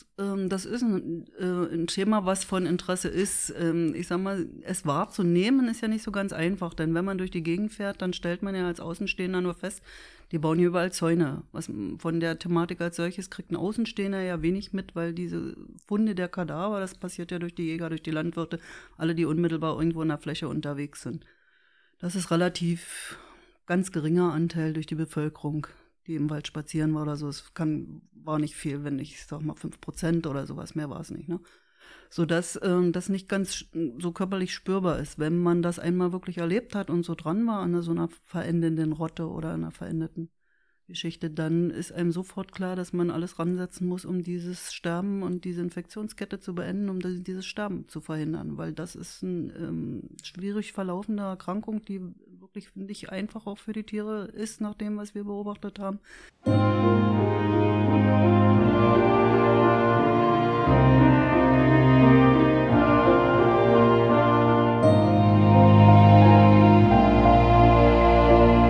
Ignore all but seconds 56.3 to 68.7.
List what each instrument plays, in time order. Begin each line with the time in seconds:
56.46 grand piano G#2, cello section G#2, viola section C4 F4, triangle
56.81 viola section A#3, grand piano F4
57.19 viola section G#3 D#4, grand piano G4
57.52 grand piano F4
57.88 viola section C4 D#4, grand piano D#4
58.22 grand piano F4, viola section F4
58.58 grand piano A#1, cello section A#2, viola section D4 F4
58.93 grand piano F4, viola section G4
59.29 viola section D4 F4, grand piano G4
59.63 grand piano F4
59.99 cello section D3, viola section A#3 F4, grand piano D4
60.32 grand piano F4
60.67 grand piano C2, cello section C3, viola section C4 D#4
61.00 viola section D4, grand piano D#4
61.33 viola section D#4, grand piano F4
61.68 grand piano D#4
62.01 grand piano A#3, viola section G4
62.35 grand piano D#4, viola section D#4
62.69 grand piano A#1, cello section A#2, viola section D4 F4
63.05 viola section C4, grand piano F4
63.40 viola section A#3 G4, grand piano G4
63.72 grand piano F4, viola section F4
64.09 grand piano A#3 D5, viola section D4 F4
64.45 grand piano F4
64.82 double bass section G#1, grand piano G#2 D#5, cello section G#2, viola section C4, violin section D#4 F4, triangle
65.54 grand piano C4
65.88 grand piano F5
66.22 grand piano F4 C5 G#5
66.90 grand piano A#1 G5, double bass section A#1, cello section A#2, viola section A#3, violin section D4
67.25 grand piano F5
67.60 grand piano D4
68.28 grand piano F4 A#4 D5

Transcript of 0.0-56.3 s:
ähm, das ist ein, äh, ein, Thema, was von Interesse ist. Ähm, ich sag mal, es wahrzunehmen ist ja nicht so ganz einfach, denn wenn man durch die Gegend fährt, dann stellt man ja als Außenstehender nur fest, die bauen hier überall Zäune. Was von der Thematik als solches kriegt ein Außenstehender ja wenig mit, weil diese Funde der Kadaver, das passiert ja durch die Jäger, durch die Landwirte, alle, die unmittelbar irgendwo in der Fläche unterwegs sind. Das ist relativ ganz geringer Anteil durch die Bevölkerung die im Wald spazieren war oder so. Es kann, war nicht viel, wenn ich sag mal fünf Prozent oder sowas, mehr war es nicht, ne? So dass ähm, das nicht ganz so körperlich spürbar ist. Wenn man das einmal wirklich erlebt hat und so dran war an so einer verendenden Rotte oder einer verendeten Geschichte, dann ist einem sofort klar, dass man alles ransetzen muss, um dieses Sterben und diese Infektionskette zu beenden, um dieses Sterben zu verhindern, weil das ist eine ähm, schwierig verlaufende Erkrankung, die wirklich nicht einfach auch für die Tiere ist, nach dem, was wir beobachtet haben.